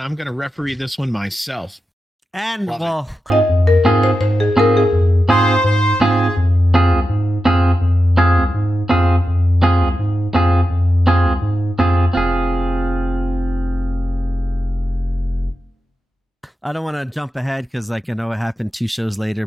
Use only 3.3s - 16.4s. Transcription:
3.30 3.41 G#2 loud
3.30 3.48 D#5 medium
3.49 3.78 F2 loud
3.67 4.04 A#4 medium
3.84 4.13 G#2 loud
3.84 4.10 C4 medium
3.84 4.10 F4 medium
3.84 4.11 G#4 medium
4.03 4.19 C5 medium
4.20 4.49 G#2 medium
4.20 4.37 C5 medium
4.40 4.58 G#4 medium
4.56 4.85 G#2 loud
4.56 4.82 C4 medium
4.56 4.82 F4 medium
4.56 4.82 G#4 medium
4.56 4.67 A#4 medium
4.77 5.98 G#4 medium
4.92 5.21 F2 medium
5.28 5.57 G#2 loud
5.28 5.54 C4 medium
5.28 5.54 F4 medium
5.28 5.54 G#4 loud
5.28 5.64 C5 loud
5.64 5.93 G#2 loud
5.64 5.99 C5 loud
6.00 6.29 G#2 loud
6.00 6.26 C4 medium
6.00 6.27 F4 medium
6.00 6.35 G#4 medium
6.00 6.26 G#4 medium
6.37 6.92 F2 medium
6.74 6.99 C4 medium
6.74 6.99 F4 medium
6.74 6.99 G#4 medium
6.91 7.05 C2 medium
7.09 7.38 G#2 medium
7.45 7.74 F2 medium
7.45 7.71 C4 medium
7.45 7.71 F4 medium
7.45 7.71 G#4 medium
7.81 8.38 F2 loud
8.17 8.43 C4 medium
8.17 8.43 F4 medium
8.17 8.43 G#4 loud
8.36 8.50 C2 medium
8.54 8.83 G#2 loud
8.89 9.19 F2 medium
8.89 9.15 C4 medium
8.89 9.15 F4 medium
8.89 9.15 G#4 medium
9.27 9.82 F2 medium
9.63 9.88 C4 medium
9.63 9.88 F4 medium
9.63 9.88 G#4 loud
9.81 9.95 C2 medium
9.99 10.28 G#2 loud
10.34 10.63 F2 medium
10.34 10.60 C4 medium
10.34 10.60 F4 medium
10.34 10.60 G#4 medium
10.70 11.25 F2 medium
11.07 11.32 C4 medium
11.07 11.32 F4 medium
11.07 11.33 G#4 medium
11.24 11.39 C2 medium
11.42 11.71 G#2 medium
11.78 12.08 F2 medium
11.78 12.04 C4 medium
11.78 12.04 F4 medium
11.78 12.05 G#4 medium
12.13 15.48 F1 medium
12.13 15.47 C4 medium
12.13 15.48 F4 medium
12.13 15.50 G#4 medium

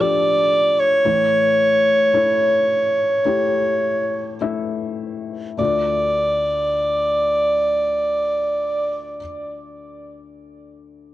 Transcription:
0.00 1.02 D2 medium
0.00 1.02 A2 medium
0.00 1.07 F3 medium
0.00 1.07 D4 medium
0.00 1.01 G4 medium
0.00 1.08 A4 medium
0.00 0.81 D5 medium
0.80 4.41 C#5 medium
1.05 5.56 A2 medium
1.05 5.56 E3 medium
1.05 2.08 A3 medium
1.05 2.08 E4 medium
1.05 2.09 C#5 medium
2.13 3.20 A3 medium
2.13 3.20 E4 medium
2.13 3.20 C#5 medium
3.25 4.35 A3 medium
3.25 4.35 E4 medium
3.25 4.35 G4 medium
4.41 5.54 A3 medium
4.41 5.54 E4 medium
4.41 5.54 E5 medium
5.58 9.18 D2 medium
5.58 9.16 A3 medium
5.58 9.18 F4 soft
5.58 9.17 D5 medium
5.62 9.21 D5 medium

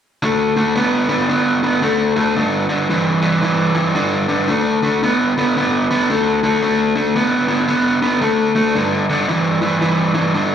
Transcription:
0.23 0.53 D3 medium
0.23 0.54 A3 medium
0.56 0.74 D3 medium
0.56 0.75 A3 medium
0.75 1.06 D3 medium
0.75 1.06 B3 medium
1.09 1.27 D3 medium
1.09 1.27 B3 medium
1.29 1.60 D3 medium
1.29 1.60 B3 medium
1.63 1.80 D3 medium
1.63 1.81 B3 medium
1.82 2.12 D3 medium
1.82 2.13 A3 medium
2.16 2.34 D3 medium
2.16 2.34 A3 medium
2.35 2.66 G2 medium
2.35 2.66 D3 medium
2.69 2.87 G2 medium
2.69 2.87 D3 medium
2.89 3.19 G2 medium
2.89 3.20 E3 medium
3.22 3.40 G2 medium
3.22 3.40 E3 medium
3.42 3.72 G2 medium
3.42 3.73 E3 medium
3.74 3.93 G2 medium
3.74 3.93 E3 medium
3.95 4.26 G2 medium
3.95 4.26 D3 medium
4.28 4.46 G2 medium
4.28 4.47 D3 medium
4.48 4.79 D3 medium
4.48 4.79 A3 loud
4.82 5.00 D3 medium
4.82 5.01 A3 medium
5.03 5.33 D3 medium
5.03 5.33 B3 medium
5.38 5.54 D3 medium
5.38 5.54 B3 medium
5.56 5.86 D3 medium
5.56 5.87 B3 medium
5.91 6.07 D3 medium
5.91 6.08 B3 medium
6.10 6.39 D3 medium
6.10 6.40 A3 medium
6.43 6.60 D3 medium
6.43 6.61 A3 medium
6.62 6.92 D3 medium
6.62 6.92 A3 medium
6.95 7.13 D3 medium
6.95 7.13 A3 medium
7.15 7.45 D3 medium
7.15 7.46 B3 medium
7.48 7.66 D3 medium
7.48 7.66 B3 medium
7.68 7.98 D3 medium
7.68 7.98 B3 medium
8.02 8.20 D3 medium
8.02 8.20 B3 medium
8.21 8.52 D3 medium
8.21 8.52 A3 medium
8.55 8.73 D3 medium
8.55 8.73 A3 medium
8.75 9.05 G2 medium
8.75 9.05 D3 medium
9.10 9.27 G2 medium
9.10 9.27 D3 medium
9.28 9.59 G2 medium
9.28 9.59 E3 medium
9.61 9.79 G2 medium
9.61 9.80 E3 medium
9.81 10.12 G2 medium
9.81 10.12 E3 medium
10.14 10.33 G2 medium
10.14 10.32 E3 medium
10.34 10.55 G2 medium
10.34 10.55 D3 medium

